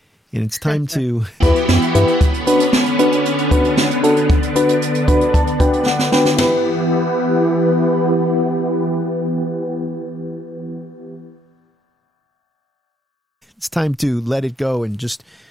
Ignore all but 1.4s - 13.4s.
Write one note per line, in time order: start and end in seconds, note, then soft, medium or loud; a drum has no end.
1.40 1.52 E2 loud
1.40 2.17 E3 medium
1.40 6.34 B3 medium
1.40 1.59 E4 medium
1.40 2.17 F#4 medium
1.40 2.17 G4 medium
1.40 1.59 G4 medium
1.40 1.59 B4 medium
1.40 kick medium
1.40 closed hi-hat medium
1.56 closed hi-hat medium
1.69 1.78 F#2 medium
1.69 snare loud
1.82 closed hi-hat medium
1.95 2.04 G2 medium
1.95 2.11 E4 medium
1.95 2.11 G4 medium
1.95 2.11 B4 medium
1.95 closed hi-hat medium
2.08 closed hi-hat medium
2.21 6.34 D3 medium
2.21 4.28 C#4 medium
2.21 kick loud
2.21 closed hi-hat medium
2.34 closed hi-hat soft
2.47 2.63 D4 medium
2.47 2.63 F#4 medium
2.47 2.63 B4 medium
2.47 closed hi-hat medium
2.60 closed hi-hat medium
2.73 snare loud
2.86 closed hi-hat medium
2.99 3.15 D4 medium
2.99 3.15 F#4 medium
2.99 3.15 B4 medium
2.99 closed hi-hat medium
3.12 closed hi-hat medium
3.25 closed hi-hat medium
3.38 closed hi-hat soft
3.51 3.67 D4 medium
3.51 3.67 F#4 medium
3.51 3.67 B4 medium
3.51 kick medium
3.51 closed hi-hat medium
3.65 closed hi-hat medium
3.77 snare loud
3.91 closed hi-hat soft
4.04 4.20 D4 medium
4.04 4.20 F#4 medium
4.04 4.20 A4 medium
4.04 closed hi-hat medium
4.17 closed hi-hat medium
4.30 6.36 D4 medium
4.30 kick loud
4.30 closed hi-hat medium
4.43 closed hi-hat soft
4.56 4.72 D4 medium
4.56 4.72 F#4 medium
4.56 4.72 B4 medium
4.56 closed hi-hat medium
4.69 closed hi-hat medium
4.82 closed hi-hat medium
4.95 closed hi-hat medium
5.08 5.24 D4 medium
5.08 5.24 F#4 medium
5.08 5.24 B4 medium
5.08 5.32 B5 medium
5.08 kick medium
5.08 closed hi-hat medium
5.21 closed hi-hat medium
5.34 5.58 A5 medium
5.34 kick medium
5.34 closed hi-hat medium
5.47 closed hi-hat soft
5.60 5.76 D4 medium
5.60 5.76 F#4 medium
5.60 5.76 B4 medium
5.60 5.84 G5 medium
5.60 kick medium
5.60 closed hi-hat medium
5.73 closed hi-hat soft
5.86 6.10 F#5 medium
5.86 snare medium
5.99 snare medium
6.12 6.28 D4 medium
6.12 6.28 F#4 medium
6.12 6.28 B4 medium
6.12 6.37 G5 medium
6.12 snare medium
6.25 snare medium
6.37 11.13 E3 medium
6.37 11.13 B3 medium
6.37 11.11 E4 medium
6.37 11.13 G4 medium
6.37 11.15 B4 medium
6.37 11.13 F#5 medium
6.37 snare medium
6.37 floor tom medium
6.37 ride bell medium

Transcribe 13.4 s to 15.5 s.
it's time to let it go and just